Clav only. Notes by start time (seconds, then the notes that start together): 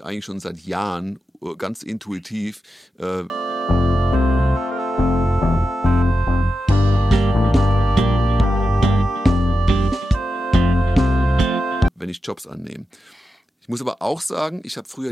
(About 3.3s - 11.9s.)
3.69 F2
4.12 C3
4.98 F2
5.42 E2
5.84 F2
6.28 F2
6.70 G2
7.35 A2
7.56 G2
7.99 A#2
8.41 G2
8.83 G2
9.26 F2
10.54 F2
10.97 C3
11.82 F2